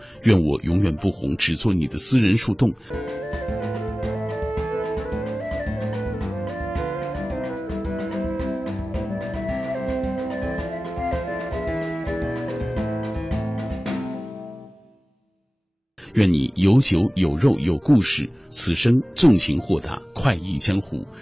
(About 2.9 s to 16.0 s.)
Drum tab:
CC |----------------|----------------|----------------|x---------------|
HH |x-x-xxx-xxx-x-x-|xxx-xxx-x-xxxxxx|x-x-xxx-xxx-x-x-|--x-xxx-xxx-xxx-|
SD |-r-r-rr-r-r-r-rr|-r-r-rr-r-r-r-rr|-r-r-rr-r-r-r-rr|-r-r-rr-r-r-r-rr|
BD |o--oo--oo--oo--o|o--oo--oo--oo--o|o--oo--oo--oo--o|o--oo--oo--oo--o|

CC |----------------|----------------|
HH |x-x-xxxxx-x-xxx-|o---------------|
SD |-r-r-rr-r-r-r-rr|o---------------|
BD |o--oo--oo--oo--o|----------------|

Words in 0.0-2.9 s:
愿我永远不红，只做你的私人树洞。”